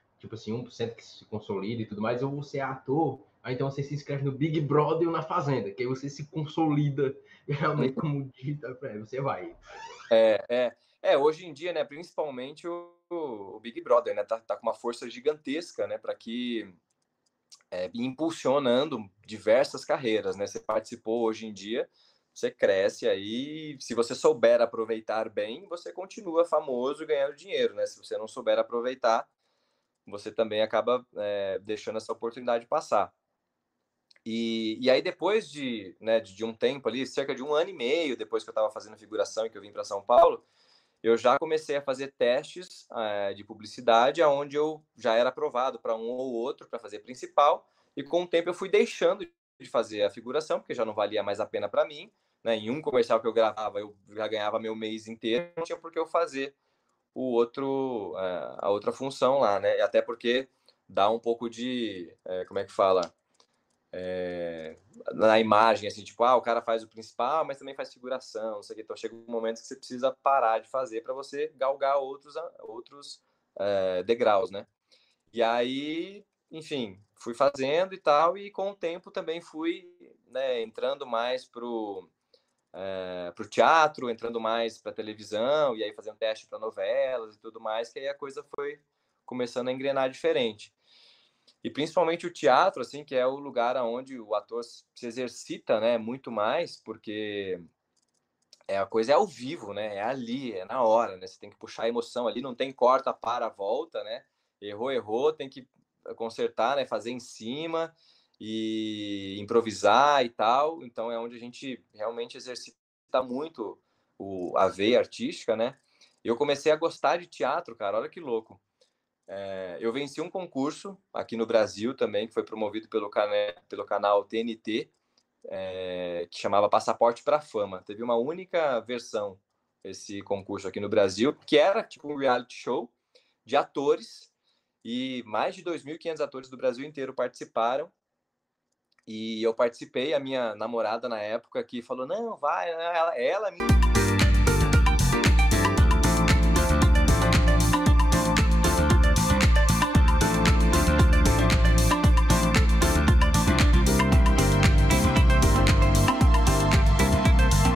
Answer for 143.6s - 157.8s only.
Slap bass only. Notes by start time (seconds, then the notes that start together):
143.95 G2
144.47 G1
144.61 G1
144.73 D2
145.00 F1
145.52 G2
145.78 D2
146.04 A1
146.56 D2
146.69 D2
147.08 A1
148.13 A1
148.65 D2
148.78 D2
149.17 A1
149.30 C2
149.69 A1
149.95 D2
150.21 A1
150.73 D2
150.87 D2
151.25 A1
152.30 A1
152.82 D2
152.95 D2
153.34 A1
153.47 C2
153.73 C2
154.12 C2
154.38 G1
154.91 C2
155.04 C2
155.43 G1
156.47 G1
156.99 C2
157.13 C2
157.52 G1
157.65 A#1